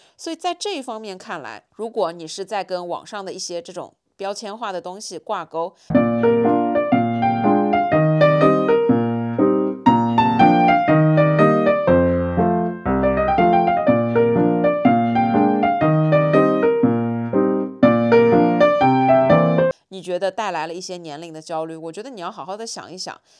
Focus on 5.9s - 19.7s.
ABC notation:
X:1
M:4/4
L:1/16
Q:"Swing" 1/4=122
K:Bb
V:1 name="Upright piano"
d2 B4 d2 f2 g4 f2 | e2 d2 e2 B8 z2 | b2 a2 g2 f2 e2 d2 e2 d2 | c8- c d e g f g f e |
d2 B4 d2 f2 g4 f2 | e2 d2 e2 B8 z2 | d2 B4 d2 g2 =e2 d2 c2 |]
V:2 name="Upright piano"
B,,4 [B,DF]4 B,,4 [_A,DF]4 | E,4 [G,CE]4 B,,4 [G,CE]4 | B,,4 [F,B,D]4 E,4 [G,B,E]4 | F,,4 [F,A,F]4 C,,4 [F,A,F]4 |
B,,4 [F,B,D]4 B,,4 [_A,B,D]4 | E,4 [G,CE]4 B,,4 [G,CE]4 | B,,4 [F,B,D]4 C,4 [=E,B,C]4 |]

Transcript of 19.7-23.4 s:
你觉得带来了一些年龄的焦虑？我觉得你要好好的想一想，